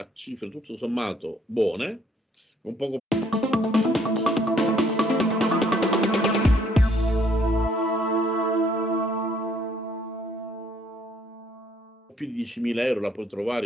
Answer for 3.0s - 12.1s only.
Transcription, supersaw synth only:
3.12 3.17 E4 loud
3.22 3.28 A3 medium
3.33 3.38 A3 medium
3.43 3.49 C4 loud
3.53 3.59 A3 medium
3.64 3.69 A3 medium
3.74 3.80 A3 medium
3.85 4.70 E4 loud
4.78 4.84 E4 loud
4.89 4.94 A3 medium
4.99 5.05 A3 medium
5.10 5.15 C4 loud
5.20 5.26 A3 medium
5.30 5.36 A3 medium
5.41 5.46 A3 medium
5.51 6.37 E4 loud
6.45 6.57 E4 medium
6.76 10.54 E4 loud

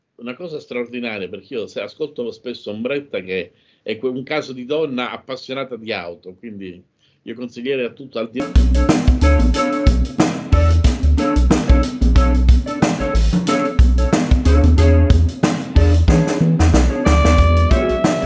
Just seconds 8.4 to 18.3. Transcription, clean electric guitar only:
8.57 muted clean electric guitar stroke soft
8.75 8.86 D4 medium
8.75 8.86 A4 medium
8.75 8.85 C#5 medium
9.08 muted clean electric guitar stroke soft
9.22 9.39 D4 loud
9.22 9.40 A4 medium
9.22 9.40 C#5 loud
9.55 9.85 D4 medium
9.55 9.85 A4 loud
9.55 9.86 C#5 loud
10.05 muted clean electric guitar stroke soft
10.38 muted clean electric guitar stroke soft
10.52 10.70 D4 medium
10.52 10.70 A4 loud
10.52 10.70 D5 loud
10.71 muted clean electric guitar stroke soft
11.04 muted clean electric guitar stroke soft
11.18 11.35 D4 medium
11.18 11.36 A4 loud
11.18 11.35 C#5 medium
11.36 muted clean electric guitar stroke soft
11.50 muted clean electric guitar stroke soft
11.68 11.82 D4 medium
11.68 11.82 A4 medium
11.68 11.82 C#5 medium
11.83 muted clean electric guitar stroke soft
12.02 muted clean electric guitar stroke soft
12.15 12.33 D4 medium
12.15 12.34 A4 medium
12.15 12.33 C#5 medium
12.34 muted clean electric guitar stroke soft
12.49 muted clean electric guitar stroke soft
12.66 12.78 D4 medium
12.66 12.78 A4 medium
12.66 12.77 D5 medium
12.81 muted clean electric guitar stroke soft
13.00 13.14 D4 medium
13.00 13.14 A4 medium
13.00 13.13 C#5 medium
13.15 muted clean electric guitar stroke soft
13.32 muted clean electric guitar stroke medium
13.47 13.65 D4 medium
13.47 13.65 A4 loud
13.47 13.66 C#5 loud
13.81 muted clean electric guitar stroke soft
13.98 14.09 D4 soft
13.98 14.09 A4 medium
13.98 14.09 C#5 medium
14.31 muted clean electric guitar stroke soft
14.45 14.66 D4 medium
14.45 14.64 A4 medium
14.45 14.63 C#5 loud
14.64 muted clean electric guitar stroke soft
14.77 15.08 D4 medium
14.77 15.08 G#4 loud
14.77 15.09 C#5 loud
15.28 muted clean electric guitar stroke soft
15.61 muted clean electric guitar stroke soft
15.75 15.93 D4 medium
15.75 15.93 G#4 medium
15.75 15.93 D5 loud
15.94 muted clean electric guitar stroke soft
16.08 16.38 D4 medium
16.08 16.39 G#4 medium
16.08 16.39 C#5 medium
16.40 muted clean electric guitar stroke medium
16.59 muted clean electric guitar stroke soft
16.73 muted clean electric guitar stroke soft
16.90 17.04 D4 medium
16.90 17.05 G#4 medium
16.90 17.05 C#5 medium
17.05 muted clean electric guitar stroke soft
17.24 muted clean electric guitar stroke soft
17.71 17.93 F#4 medium
17.71 17.93 G#4 medium
17.71 17.93 D5 medium
18.22 18.26 D5 medium

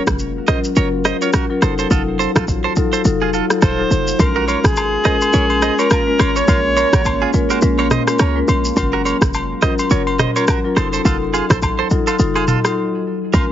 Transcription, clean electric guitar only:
0.48 0.59 C5 medium
0.48 0.59 D#5 medium
0.77 0.88 A#4 medium
0.77 0.87 C#5 medium
1.05 1.17 C5 medium
1.05 1.16 D#5 medium
1.22 1.30 A#4 medium
1.22 1.30 C#5 medium
1.34 1.45 F#4 medium
1.34 1.45 A#4 medium
1.62 1.74 A4 medium
1.62 1.73 C5 medium
1.79 1.87 A4 medium
1.79 1.87 C5 medium
1.91 2.02 F4 medium
1.91 2.02 A4 medium
2.19 2.31 A4 medium
2.19 2.30 C5 medium
2.36 2.44 F4 medium
2.36 2.44 A4 medium
2.64 2.73 A4 medium
2.64 2.72 C5 medium
2.93 3.01 A4 medium
2.93 3.01 C5 medium
3.22 3.30 F4 medium
3.22 3.29 G#4 medium
3.34 3.45 F4 medium
3.34 3.44 A4 medium
3.62 3.81 F4 medium
3.62 3.81 A4 medium
4.36 4.44 F#4 medium
4.36 4.44 A#4 medium
4.48 4.59 A#4 medium
4.48 4.59 C#5 medium
5.05 5.16 C5 medium
5.05 5.16 D#5 medium
5.34 5.45 A#4 medium
5.34 5.45 C#5 medium
5.62 5.74 C5 medium
5.62 5.73 D#5 medium
5.79 5.87 A#4 medium
5.79 5.87 C#5 medium
5.91 6.02 F4 medium
5.91 6.02 A#4 medium
6.19 6.31 A#4 medium
6.19 6.30 C#5 medium
6.36 6.44 A#4 medium
6.36 6.44 C#5 medium
6.48 6.59 F4 medium
6.48 6.59 A#4 medium
6.77 6.88 A#4 medium
6.77 6.87 C#5 medium
6.93 7.02 F#4 medium
6.93 7.01 A#4 medium
7.22 7.30 F4 medium
7.22 7.30 G#4 medium
7.50 7.59 F#4 medium
7.50 7.58 A#4 medium
7.79 7.87 A#4 medium
7.79 7.87 C#5 medium
7.91 8.02 C5 medium
7.91 8.02 D#5 medium
8.20 8.39 A#4 medium
8.20 8.38 C#5 medium
8.93 9.02 F#4 medium
8.93 9.01 A#4 medium
9.05 9.17 A#4 medium
9.05 9.16 C#5 medium
9.62 9.74 C5 medium
9.62 9.73 D#5 medium
9.91 10.02 A#4 medium
9.91 10.02 C#5 medium
10.19 10.31 C5 medium
10.19 10.30 D#5 medium
10.36 10.44 A#4 medium
10.36 10.44 C#5 medium
10.48 10.59 F#4 medium
10.48 10.59 A#4 medium
10.76 10.88 A4 medium
10.76 10.87 C5 medium
10.93 11.01 A4 medium
10.93 11.01 C5 medium
11.05 11.16 F4 medium
11.05 11.16 A4 medium
11.34 11.45 F4 medium
11.34 11.44 G#4 medium
11.50 11.59 A4 medium
11.50 11.58 C5 medium
11.79 11.87 A4 medium
11.79 11.87 C5 medium
12.07 12.16 F4 medium
12.07 12.15 A4 medium
12.36 12.44 F4 medium
12.36 12.44 G#4 medium
12.48 12.59 F4 medium
12.48 12.59 A4 medium
13.34 13.45 F4 medium
13.34 13.44 A#4 loud

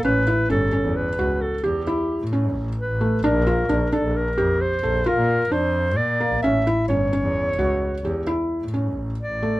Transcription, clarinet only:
0.04 0.47 B4 medium
0.51 0.98 A4 medium
0.96 1.43 B4 medium
1.41 1.63 A4 medium
1.64 2.28 G4 medium
2.78 3.21 B4 medium
3.24 3.95 A#4 medium
3.93 4.18 A4 medium
4.16 4.62 A#4 medium
4.61 5.08 C5 medium
5.06 5.53 A#4 medium
5.52 5.98 C5 medium
5.97 6.42 D5 medium
6.43 6.86 E5 medium
6.88 8.23 C#5 medium
9.20 9.60 D5 medium

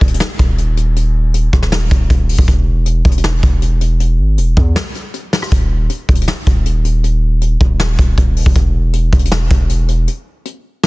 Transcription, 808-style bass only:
0.01 0.19 D#1 loud
0.39 1.49 D#1 loud
1.53 1.90 D#1 loud
1.91 2.09 D#1 loud
2.10 2.37 D#1 loud
2.38 2.47 D#1 loud
2.48 3.03 E1 loud
3.05 3.41 E1 loud
3.43 4.20 E1 loud
4.19 4.39 G#1 loud
4.38 4.56 E1 loud
4.57 4.75 E2 loud
5.52 5.88 D#1 loud
6.09 6.27 D#1 loud
6.47 7.57 D#1 loud
7.61 7.97 D#1 loud
7.99 8.17 D#1 loud
8.18 8.45 D#1 loud
8.46 8.55 D#1 loud
8.56 9.10 E1 loud
9.13 9.49 E1 loud
9.51 10.08 E1 loud

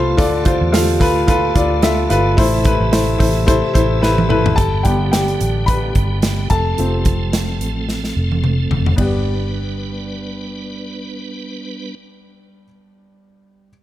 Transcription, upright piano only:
0.00 0.17 F4 loud
0.00 0.18 A4 loud
0.00 0.21 B4 loud
0.00 0.20 C5 loud
0.00 0.19 D5 medium
0.00 0.16 F5 medium
0.00 0.21 A5 medium
0.17 0.96 D3 medium
0.17 0.40 F4 loud
0.17 0.41 A4 loud
0.17 0.41 D5 loud
0.45 0.68 F4 loud
0.45 0.68 A4 medium
0.45 0.68 C5 loud
0.72 0.95 F4 medium
0.72 0.95 A4 medium
0.72 0.96 F5 medium
1.00 1.23 F4 medium
1.00 1.23 A4 medium
1.00 1.23 B4 loud
1.27 1.50 F4 loud
1.27 1.51 A4 loud
1.27 1.51 B4 loud
1.55 1.78 F4 loud
1.55 1.78 A4 medium
1.55 1.79 D5 loud
1.82 2.05 F4 medium
1.82 2.05 A4 medium
1.82 2.06 E5 loud
2.10 2.32 F4 medium
2.10 2.33 A4 medium
2.10 2.33 B4 loud
2.37 3.16 A2 medium
2.37 2.60 E4 loud
2.37 2.60 A4 loud
2.37 2.61 C5 loud
2.64 2.87 E4 medium
2.64 2.88 A4 medium
2.64 2.88 B4 loud
2.92 3.15 E4 medium
2.92 3.15 A4 medium
2.92 3.15 C5 medium
3.18 3.42 E4 medium
3.18 3.42 A4 medium
3.18 3.42 C5 loud
3.47 3.70 E4 loud
3.47 3.70 A4 loud
3.47 3.70 C5 loud
3.73 3.97 E4 loud
3.73 3.97 A4 medium
3.73 3.97 C5 loud
4.01 4.24 E4 medium
4.01 4.25 A4 medium
4.01 4.25 B4 loud
4.29 4.52 E4 medium
4.29 4.52 A4 medium
4.29 4.52 B4 loud
4.56 4.83 A4 medium
4.56 4.85 A5 medium
4.83 5.63 D3 soft
4.83 5.63 G3 soft
4.83 5.64 B3 medium
4.83 5.11 G4 medium
4.83 5.10 G5 medium
5.12 5.64 G4 medium
5.12 5.69 G5 medium
5.66 6.47 B4 medium
5.66 6.52 B5 medium
6.50 8.40 A4 medium
6.50 8.39 A5 medium
6.78 7.56 F3 soft
6.78 7.57 A3 soft
6.78 7.57 C4 medium
8.96 12.64 G2 medium
8.96 12.63 B3 medium
8.96 12.64 D4 medium
8.96 12.65 G4 medium
9.01 12.66 D5 medium

